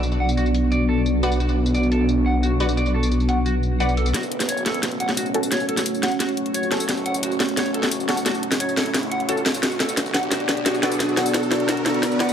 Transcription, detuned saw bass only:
X:1
M:4/4
L:1/8
Q:1/4=175
K:F#m
V:1 name="Detuned saw bass" clef=bass
B,,,8- | B,,,8- | B,,,8 | F,,,3 E,,,2 =G,,, F,,,2- |
F,,,3 E,,,2 F,,,2 F,,, | F,,,3 E,,,2 =G,,, F,,,2- | F,,,3 A,,, C,,3 F,,, | B,,,3 A,,,2 C,, B,,,2- |
B,,,3 z2 B,,,2 B,,, |]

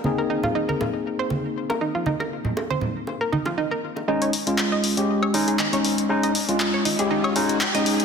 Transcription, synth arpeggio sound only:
X:1
M:4/4
L:1/16
Q:"Swing 16ths" 1/4=119
K:Ebmix
V:1 name="Synth arpeggio sound"
z B E F E B z3 c z3 B E F | E B z3 c z3 B E F E B z2 | E d z3 e z3 d E A E d z2 | z e z3 d E A E d z3 e z2 |]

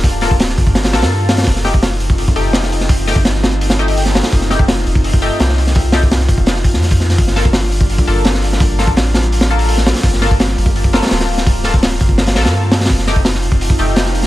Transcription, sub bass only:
X:1
M:4/4
L:1/16
Q:1/4=168
K:Gm
V:1 name="Sub bass" clef=bass
D,,,6 G,,,4 B,,, G,,4- G,, | F,,,8- F,,, z F,,,6- | F,,,3 G,,,12 z | F,,,6 F,,,4- F,,, z C,,4- |
C,,6 F,,,4 A,,, F,,4- F,, | G,,,8- G,,, z G,,,6- | G,,,3 A,,,12 z | G,,,6 G,,,4- G,,, z D,,,4- |
D,,,6 G,,,4 B,,, G,,4- G,, | F,,,8- F,,, z F,,,6 |]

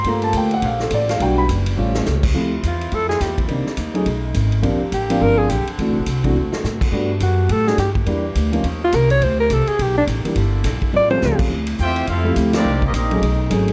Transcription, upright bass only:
X:1
M:4/4
L:1/8
Q:"Swing" 1/4=210
K:Dm
V:1 name="Upright bass" clef=bass
G,,2 D,,2 B,,,2 A,,,2 | =B,,,2 ^F,,,2 A,,,2 ^C,,2 | D,,2 E,,2 F,,2 E,,2 | C,, z _E,,2 =B,,,2 ^G,,,2 |
B,,, z A,,,2 G,,,2 B,,, z | (3D,, C,, A,,, C,,2 D,, z A,, z | G,,2 ^F,,2 A,,2 G,,2 | E,,2 D,,2 _E,,2 C,,2 |
D,,2 C,, z =B,,,2 A,,, z | G,,,2 B,,, z A,,,2 ^C,, z | D,,2 E,,2 F,,2 D,,2 | C,,2 B,,,2 =B,,,2 ^G,,,2 |]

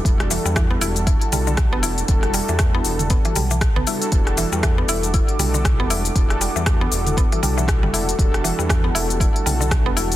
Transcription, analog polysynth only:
X:1
M:4/4
L:1/8
Q:"Swing 16ths" 1/4=118
K:Em
V:1 name="Analog polysynth"
[G,DEFA]4- [G,DEFA] [G,DEFA]3 | [G,DEFA]4- [G,DEFA] z2 [G,DEFA] | [G,DEFA]4- [G,DEFA] [G,DEFA]3 | [G,DEFA]4- [G,DEFA] [G,DEFA]3 |
[G,DEFA]4- [G,DEFA] [G,DEFA]3 |]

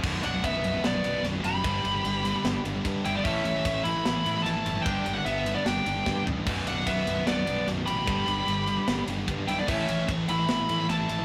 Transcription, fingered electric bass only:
X:1
M:4/4
L:1/8
Q:1/4=149
K:Bm
V:1 name="Fingered electric bass" clef=bass
B,,,, B,,,, B,,,, B,,,, B,,,, B,,, B,,,, F,,, | G,,, G,,, G,,,2 G,,, G,,, G,, G,,, | A,,, A,,, A,,, A,,, A,,, A,, A,,, G,,, | G,,, G,,, G,,,2 G,,, G,,, G,, A,,, |
B,,,, B,,,, B,,,, B,,,, B,,,, B,,, B,,,, A,,, | G,,, G,,, G,,,2 G,,, G,,, G,, B,,, | A,,, A,,, A,,, A,,, A,,, A,, A,,, A,,, |]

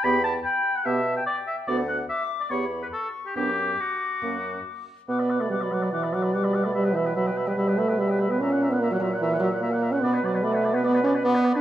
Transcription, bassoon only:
X:1
M:4/4
L:1/8
Q:1/4=145
K:Bm
V:1 name="Bassoon" clef=bass
E,,2 z2 B,,2 z2 | D,,2 z2 E,,2 z2 | F,,2 z2 F,,2 z2 | B,,8- |
B,,8 | ^A,,8 | B,,6- B,, z |]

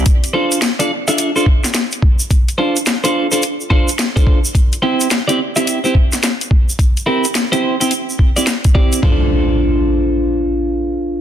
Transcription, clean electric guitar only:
X:1
M:4/4
L:1/16
Q:"Swing 16ths" 1/4=107
K:Dm
V:1 name="Clean electric guitar"
z2 [DFAc]2 z [DFAd] z [DFAe]2 [DFAc] z6 | z2 [DFAc] z2 [DFAc]2 [DFAc] z2 [DFAc] z2 [DFAc]2 z | z2 [CEGc]2 z [CEGd] z [CEGe]2 [CEGc] z6 | z2 [CEGB] z2 [CEGc]2 [CEGc] z3 [CEGd] z2 [CEGd]2 |
[DFAc]16 |]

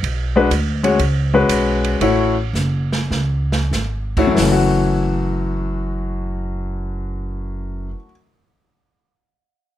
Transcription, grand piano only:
X:1
M:4/4
L:1/8
Q:"Swing" 1/4=89
K:F#m
V:1 name="Grand piano"
z [G,DFB] z [G,CFc] z [G,CFB]3 | [A,EFc] z6 [A,EFc] | [F,,E,A,F]8- | [F,,E,A,F]8 |]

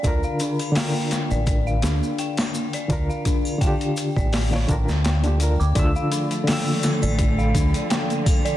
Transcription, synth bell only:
X:1
M:4/4
L:1/16
Q:"Swing 16ths" 1/4=84
K:Dm
V:1 name="Synth bell"
d f D2 g3 d d f D2 g3 d | z f D2 g3 d d f g z g z2 d' | d f D2 g3 d d f D2 g3 d |]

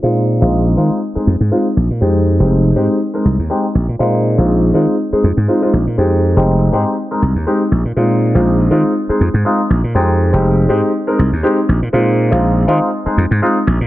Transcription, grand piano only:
X:1
M:4/4
L:1/16
Q:"Swing 16ths" 1/4=121
K:Bbdor
V:1 name="Grand piano"
[A,CEF]3 [A,CEF]3 [A,CEF]2 z [A,CEA] z2 [A,CEF] z3 | [A,CEG]3 [A,CEG]3 [A,CEG]2 z [A,CEB] z2 [A,CEG] z3 | [A,CEF]3 [A,CEF]3 [A,CEF]2 z [A,CEA] z2 [A,CEF] [A,CEF] z2 | [A,CEG]3 [A,CEG]3 [A,CEG]2 z [A,CEB] z2 [A,CEG] z3 |
[A,CEF]3 [A,CEF]3 [A,CEF]2 z [A,CEA] z2 [A,CEF] z3 | [A,CEG]3 [A,CEG]3 [A,CEG]2 z [A,CEB] z2 [A,CEG] z3 | [A,CEF]3 [A,CEF]3 [A,CEF]2 z [A,CEA] z2 [A,CEF] z3 |]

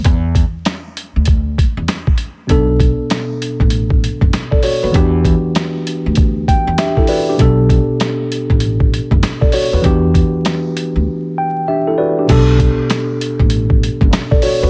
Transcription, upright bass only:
X:1
M:4/4
L:1/16
Q:"Swing 16ths" 1/4=98
K:Bm
V:1 name="Upright bass" clef=bass
E,,3 z4 D,,4 E,, z4 | B,,,3 z4 A,,,4 F,,, z3 ^D,, | E,,3 z4 D,,4 E,, z4 | B,,,3 z4 A,,,4 F,,, z3 ^D,, |
E,,3 z4 D,, z8 | B,,,3 z4 A,,,4 F,,, z3 ^D,, |]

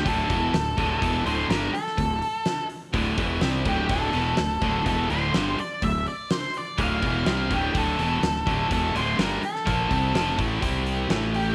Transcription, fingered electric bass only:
X:1
M:4/4
L:1/8
Q:1/4=125
K:Dm
V:1 name="Fingered electric bass" clef=bass
D,,, E,,, D,,, D,,, E,,, D,,, G,,, z | D,,, z3 D,,, E,,, C,, D,,, | D,,, E,,, D,,, D,,, E,,, D,,, G,,, z | D,,, z3 D,,, E,,, C,, D,,, |
D,,, E,,, D,,, D,,, E,,, D,,, G,,, z | B,,, C,, F,,, A,,, C,,2 A,,,2 |]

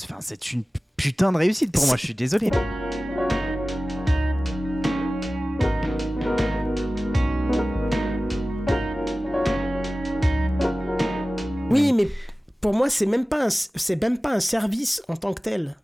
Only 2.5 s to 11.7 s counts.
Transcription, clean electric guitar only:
X:1
M:4/4
L:1/8
Q:"Swing 16ths" 1/4=78
K:Ebm
V:1 name="Clean electric guitar"
D2 E z E z D2 | E z E z D2 E z | E z D2 E z E z |]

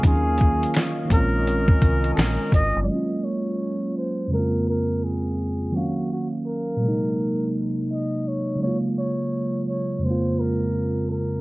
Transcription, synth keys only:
X:1
M:4/4
L:1/8
Q:"Swing 16ths" 1/4=84
K:Bbm
V:1 name="Synth keys"
[E,G,B,DF]3 [E,A,CDF]4- [E,A,CDF] | [G,A,B,DF]4 [F,,D,A,B,CF]4 | [E,G,B,Df]3 [B,,C,G,A,B,E]4- [B,,C,G,A,B,E] | [D,G,A,B,F]4 [F,,D,A,B,CF]4 |]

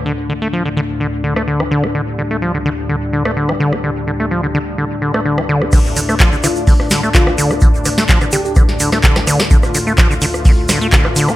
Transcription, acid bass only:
X:1
M:4/4
L:1/16
Q:1/4=127
K:Dm
V:1 name="Acid bass" clef=bass
D, z D, A, F, D, D, z D, z D, A, D, F, D, D | D, z D, A, F, D, D, z D, z D, A, D, F, D, D | D, z D, A, F, D, D, z D, z D, A, D, F, D, D | D, z D, A, F, D, D, z D, z D, A, D, F, D, D |
D, z D, A, F, D, D, z D, z D, A, D, F, D, D | D, z D, A, F, D, D, z D, z D, A, D, F, D, D |]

